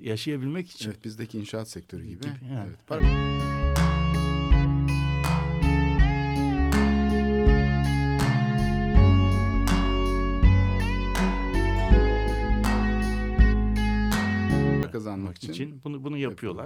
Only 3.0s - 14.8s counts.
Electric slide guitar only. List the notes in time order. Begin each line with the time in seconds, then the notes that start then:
3.05 C#5
3.79 C#5
4.15 C#5
4.53 B4
4.89 B4
5.62 A4
5.99 G#4
6.55 F#4
6.74 F4
7.48 F4
7.86 G#4
8.23 F4
8.97 C#5
9.71 C#5
10.45 B4
10.81 B4
11.55 A4
11.92 G#4
12.66 F#4
13.40 F#4
13.77 G#4
14.14 F#4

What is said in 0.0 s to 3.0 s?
yaşayabilmek için Evet bizdeki inşaat sektörü gibi. yani, evet, para